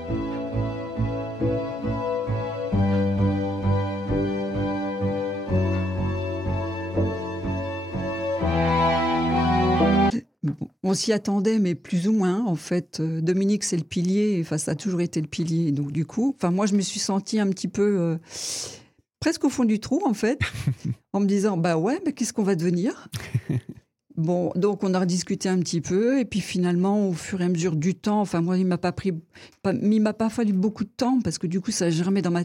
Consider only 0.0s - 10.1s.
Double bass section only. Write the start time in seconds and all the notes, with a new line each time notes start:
0.10 A1
0.55 A1
0.98 A1
1.42 A1
1.85 A1
2.28 A1
2.73 G1
3.19 G1
3.64 G1
4.10 G1
4.56 G1
5.03 G1
5.51 F#1
5.99 F#1
6.47 F#1
6.97 F#1
7.46 F#1
7.95 F#1
8.43 E2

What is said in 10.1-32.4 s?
On s'y attendait, mais plus ou moins. En fait, euh, Dominique, c'est le pilier. Enfin, ça a toujours été le pilier. Donc du coup, enfin moi, je me suis sentie un petit peu euh, presque au fond du trou, en fait, en me disant, bah ouais, mais qu'est-ce qu'on va devenir? Bon, donc on a rediscuté un petit peu, et puis finalement, au fur et à mesure du temps, enfin moi, il m'a pas pris, il m'a pas fallu beaucoup de temps parce que du coup, ça germait dans ma